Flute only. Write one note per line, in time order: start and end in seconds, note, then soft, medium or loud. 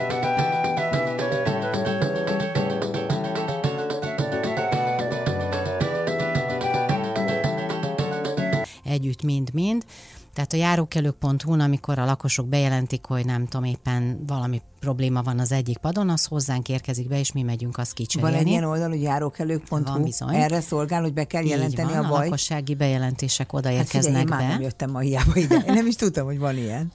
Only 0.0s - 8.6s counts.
0.00 0.12 E5 medium
0.11 0.25 F#5 medium
0.24 0.79 G5 loud
0.78 1.19 E5 medium
1.20 1.57 C#5 medium
1.62 1.75 B4 medium
1.74 2.82 C#5 medium
3.92 3.98 C#5 medium
4.05 4.17 E5 medium
4.20 4.48 D5 medium
4.47 4.60 E5 medium
4.58 5.02 F#5 medium
5.00 5.54 D5 medium
5.53 5.82 C#5 medium
5.81 6.09 D5 medium
6.07 6.61 E5 loud
6.62 6.87 G5 medium
6.89 6.95 G5 medium
7.15 7.66 E5 medium
8.24 8.36 C#5 medium
8.37 8.64 E5 medium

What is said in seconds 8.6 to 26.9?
együtt mind-mind. Tehát a járókelők.hu-n, amikor a lakosok bejelentik, hogy nem tudom, éppen valami probléma van az egyik padon, az hozzánk érkezik be, és mi megyünk azt kicserélni. Van egy ilyen oldal, hogy járókelők.hu, erre szolgál, hogy be kell jelenteni Így van, a baj. lakossági bejelentések oda Hát figyelj, érkeznek már be. nem jöttem ma hiába ide. Én nem is tudtam, hogy van ilyen.